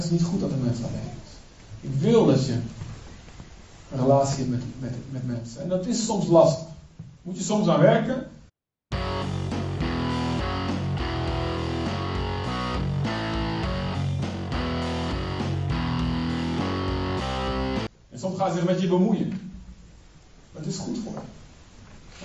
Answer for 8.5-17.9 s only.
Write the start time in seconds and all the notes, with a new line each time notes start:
8.92 F#1 F#2 C#3 F#3, kick, open hi-hat
9.21 F#1 F#2 C#3, open hi-hat
9.51 F#1 F#2 C#3, snare, open hi-hat
9.80 E1 E2 B2 E3, kick, open hi-hat
10.10 open hi-hat
10.39 F#1 F#2 C#3 F#3, kick, open hi-hat
10.68 F#1 F#2 C#3, snare, open hi-hat
10.97 E1 E2 B2 E3, kick, open hi-hat
11.28 kick, open hi-hat
11.58 open hi-hat
11.86 F#1 F#2 C#3 F#3, snare, open hi-hat
12.15 kick, open hi-hat
12.44 B1 B2 F#3, open hi-hat
12.48 B3
12.74 F#1 F#2 C#3, kick, open hi-hat
13.04 A1 A2 E3 A3, snare, open hi-hat
13.34 kick, open hi-hat
13.63 F#1 F#2 C#3 F#3, kick, open hi-hat
13.93 F#1 F#2 C#3, open hi-hat
14.22 F#1 F#2 C#3, snare, open hi-hat
14.52 E1 E2 B2 E3, kick, open hi-hat
14.82 open hi-hat
15.10 F#1 F#2 C#3 F#3, kick, open hi-hat
15.39 F#1 F#2 C#3, snare, open hi-hat
15.69 E1 E2 B2 E3, kick, open hi-hat
15.99 kick, open hi-hat
16.29 open hi-hat
16.58 F#1 F#2 C#3 F#3, snare, open hi-hat
16.88 kick, open hi-hat
17.17 C2 C3 G3 C4, open hi-hat
17.47 kick, open hi-hat
17.76 A1 A2 E3, snare, open hi-hat
17.80 A3